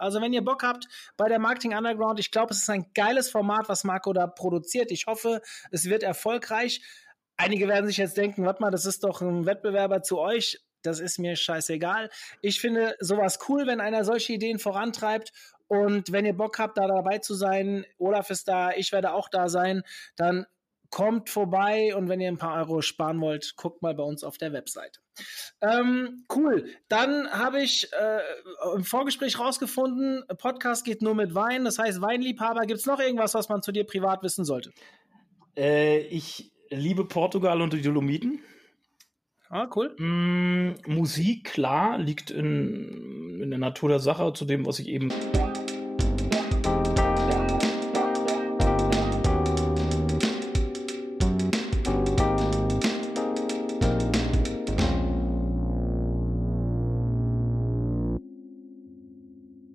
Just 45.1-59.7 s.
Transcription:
Already playing: G#3 C4 D#4 G4
45.21 closed hi-hat
45.34 G#3 D#4 G4, kick, closed hi-hat
45.55 closed hi-hat
45.68 closed hi-hat
45.99 G1, kick, closed hi-hat
46.18 closed hi-hat
46.31 G#3 D#4 G4, snare, closed hi-hat
46.51 kick, closed hi-hat
46.64 E1 G#3 C4 D#4 G4, closed hi-hat
46.85 closed hi-hat
46.96 F1 A3 C4 D#4 G4, kick, closed hi-hat
47.03 A#3
47.17 snare, closed hi-hat
47.28 A3 D4 F#4, closed hi-hat
47.41 A#3 D#4 G4
47.49 closed hi-hat
47.60 muted clean electric guitar stroke, snare, closed hi-hat
47.82 closed hi-hat
47.94 A#3 C4 D#4 G4, closed hi-hat
48.15 closed hi-hat
48.25 A#3 D#4 G4, closed hi-hat
48.59 G1 A#3 C4 D#4 F4, kick, closed hi-hat
48.67 G4
48.79 closed hi-hat
48.90 A#3 D#4 G4, snare, closed hi-hat
49.12 closed hi-hat
49.24 D#2 B3 C#4 F#4 G4, kick, closed hi-hat
49.46 closed hi-hat
49.57 closed hi-hat
49.77 snare, closed hi-hat
49.91 closed hi-hat
50.09 closed hi-hat
50.20 snare, closed hi-hat
50.42 closed hi-hat
50.55 kick, closed hi-hat
50.75 closed hi-hat
50.88 closed hi-hat
51.20 F#2, kick, closed hi-hat
51.39 closed hi-hat
51.53 snare, closed hi-hat
51.73 kick, closed hi-hat
51.85 G1 B3 C#4 F#4 G4, closed hi-hat
52.06 closed hi-hat
52.18 G#1 A#3 C4 D#4 G4, kick, closed hi-hat
52.38 snare, closed hi-hat
52.53 closed hi-hat
52.70 closed hi-hat
52.82 snare, closed hi-hat
53.03 closed hi-hat
53.16 A#3 C4 D#4 G#4, closed hi-hat
53.36 closed hi-hat
53.49 closed hi-hat
53.69 closed hi-hat
53.81 A#1 A#3 C4 D#4 A#4, kick, snare, closed hi-hat
54.00 closed hi-hat
54.14 snare, closed hi-hat
54.34 kick, closed hi-hat
54.45 G#1, closed hi-hat
54.67 G#1, closed hi-hat
54.76 G#3 C4, snare, floor tom
54.81 A#1 C#4 F4

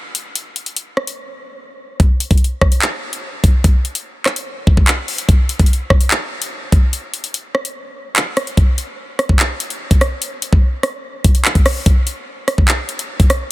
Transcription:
0.15 closed hi-hat
0.35 closed hi-hat
0.56 closed hi-hat
0.66 closed hi-hat
0.77 closed hi-hat
0.97 cross-stick
1.07 closed hi-hat
2.00 kick, closed hi-hat
2.20 closed hi-hat
2.31 kick, closed hi-hat
2.38 closed hi-hat
2.44 closed hi-hat
2.62 kick, cross-stick
2.72 closed hi-hat
2.82 clap
3.13 closed hi-hat
3.44 kick, closed hi-hat
3.64 kick, closed hi-hat
3.85 closed hi-hat
3.95 closed hi-hat
4.26 cross-stick, clap
4.36 closed hi-hat
4.67 kick
4.77 kick
4.88 clap, closed hi-hat
5.08 open hi-hat
5.18 closed hi-hat
5.29 kick, closed hi-hat
5.49 closed hi-hat
5.59 kick, closed hi-hat
5.66 closed hi-hat
5.73 closed hi-hat
5.90 kick, cross-stick
6.01 closed hi-hat
6.11 clap
6.42 closed hi-hat
6.72 kick, closed hi-hat
6.93 closed hi-hat
7.14 closed hi-hat
7.24 closed hi-hat
7.34 closed hi-hat
7.55 cross-stick
7.65 closed hi-hat
8.16 clap, closed hi-hat
8.37 cross-stick, closed hi-hat
8.47 closed hi-hat
8.57 kick, closed hi-hat
8.78 closed hi-hat
9.19 cross-stick, closed hi-hat
9.29 kick
9.40 clap
9.60 closed hi-hat
9.70 closed hi-hat
9.91 kick, closed hi-hat
10.01 cross-stick, closed hi-hat
10.22 closed hi-hat
10.42 closed hi-hat
10.53 kick
10.83 cross-stick, closed hi-hat
11.24 kick, closed hi-hat
11.35 closed hi-hat
11.45 clap
11.55 kick, closed hi-hat
11.66 cross-stick, open hi-hat
11.86 kick, closed hi-hat
12.07 closed hi-hat
12.48 cross-stick, closed hi-hat
12.58 kick
12.68 clap
12.89 closed hi-hat
12.99 closed hi-hat
13.20 kick, closed hi-hat
13.30 cross-stick, closed hi-hat

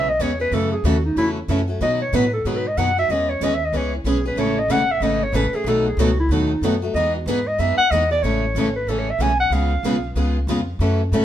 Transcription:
Already playing: B1 E5
0.09 D#5
0.19 E2 C#3 E3 G#3 B3 C#4 E4 G#4 C#5
0.40 B3 C#4 G#4 B4
0.52 F#2 C#3 E3 F#3 A3 C#4 E4 F#4 A4
0.72 G#4
0.84 D#2 C#3 E3 F#3 A3 C#4 E4 F#4 A4
1.05 D#4
1.16 E2 C#3 E3 F#3 A3 C#4 E4 F#4 A4
1.48 F#2 C#3 E3 F#3 A3 C#4 E4 F#4 A4
1.68 A3 C#4 F#4
1.81 B2 D#3 F#3 B3 D#4 F#4 B4 D#5
2.02 C#5
2.13 A2 B2 D#3 F#3 B3 D#4 F#4 B4
2.33 A4
2.45 G#2 B2 D#3 F#3 B3 D#4 F#4 G#4 B4
2.57 B4
2.67 D#5
2.77 F#2 B2 D#3 F#3 B3 D#4 F#4 B4 F#5
2.98 B3 D#4 F#4 E5
3.09 E2 E3 G#3 B3 C#4 G#4 B4 D#5
3.30 C#5
3.41 D#2 E3 G#3 B3 C#4 G#4 B4 D#5
3.54 E5
3.65 D#5
3.73 C#2 E3 G#3 B3 C#4 G#4 B4 C#5
3.95 E4
4.04 B1 E3 G#3 B3 C#4 G#4 B4
4.26 B3 C#4 G#4 B4
4.36 A1 C#3 E3 G#3 A3 C#4 E4 G#4 A4 C#5
4.59 D#5
4.68 E1 C#3 E3 G#3 A3 C#4 E4 G#4 A4 F#5
4.91 E5
5.00 G#1 C#3 E3 G#3 A3 C#4 E4 G#4 A4 D#5
5.23 C#5
5.32 A1 C#3 E3 G#3 A3 C#4 E4 G#4 A4 B4
5.53 A3 C#4 G#4
5.64 B1 B2 D#3 F#3 A3 B3 D#4 F#4 A4
5.88 G#4
5.97 C#2 B2 D#3 F#3 A3 B3 D#4 F#4 A4
6.20 E4
6.29 D#2 B2 D#3 F#3 A3 B3 D#4 F#4 A4
6.61 F#2 B2 D#3 F#3 A3 B3 D#4 F#4 A4
6.82 A3 D#4 F#4
6.94 E2 E3 G#3 B3 D#4 G#4 D#5
7.15 F#4
7.26 G#2 E3 G#3 B3 D#4 G#4 B4
7.47 D#5
7.58 F#2 E3 G#3 B3 D#4 G#4 E5
7.77 F#5, muted upright bass stroke
7.91 E2 E3 G#3 B3 D#4 G#4 D#5
8.11 B3 D#4 G#4 D5
8.23 A1 C#3 E3 G#3 A3 C#4 E4 G#4 A4 C#5
8.55 G#1 C#3 E3 G#3 A3 C#4 E4 G#4 A4
8.76 B4
8.87 A1 C#3 E3 G#3 A3 C#4 E4 G#4 A4
8.99 C#5
9.10 E5
9.19 B1 C#3 E3 G#3 A3 C#4 E4 G#4 A4 G#5
9.40 F#5
9.50 C#2 C#3 G#3 B3 F4 G#4 F5
9.83 B1 C#3 G#3 B3 F4 G#4
10.15 C#2 C#3 G#3 B3 F4 G#4
10.47 F2 C#3 G#3 B3 F4 G#4
10.79 F#2 C#3 E3 F#3 A3 C#4 E4 F#4 A4
11.12 G#2 C#3 E3 F#3 A3 C#4 E4 F#4 A4

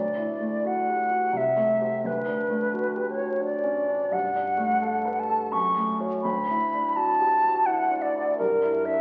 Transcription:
Already playing: D2 D5
0.17 E4
0.40 A3
0.65 F#4 F#5
0.89 G4
1.11 F#4
1.33 C2
1.37 E5
1.56 A3
1.80 G4 C5
2.04 D2 B4
2.27 D4
2.49 A3
2.73 F#4
2.96 G4
3.11 C#5
3.19 F#4
3.41 D4
3.45 D5
3.63 C#4
3.87 D4
4.11 G2 F#5
4.35 D4
4.58 A3
4.82 A4
5.05 B4
5.20 A5
5.30 A4
5.52 F#2 C#6
5.77 A3
6.00 F#4 C#5
6.22 D2 B5
6.49 E4
6.74 D4
6.96 F#4 A5
7.20 G4
7.43 F#4
7.66 E4 F#5
7.90 D4
8.02 D5
8.14 E4
8.38 G2 A#4
8.62 E4
8.86 D4 E5

